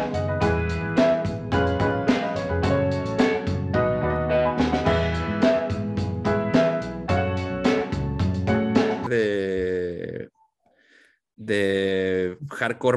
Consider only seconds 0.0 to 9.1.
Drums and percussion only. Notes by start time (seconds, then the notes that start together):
0.01 snare
0.14 closed hi-hat
0.42 kick, closed hi-hat
0.69 closed hi-hat
0.97 snare, closed hi-hat
1.25 kick, closed hi-hat
1.52 kick, closed hi-hat
1.67 closed hi-hat
1.80 kick, closed hi-hat
2.08 snare, closed hi-hat
2.23 snare
2.36 snare, closed hi-hat
2.63 kick, closed hi-hat
2.92 closed hi-hat
3.06 closed hi-hat
3.19 snare, closed hi-hat
3.47 kick, closed hi-hat
3.74 kick
4.59 snare
4.73 snare
4.86 kick, crash
5.14 closed hi-hat
5.42 snare, closed hi-hat
5.70 kick, closed hi-hat
5.97 kick, closed hi-hat
6.25 kick, closed hi-hat
6.54 snare, closed hi-hat
6.82 closed hi-hat
7.09 kick, closed hi-hat
7.37 closed hi-hat
7.64 snare, closed hi-hat
7.92 kick, closed hi-hat
8.19 kick, closed hi-hat
8.34 closed hi-hat
8.47 kick, closed hi-hat
8.75 snare, closed hi-hat
8.90 snare
9.03 open hi-hat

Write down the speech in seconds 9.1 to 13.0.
de, de hardcore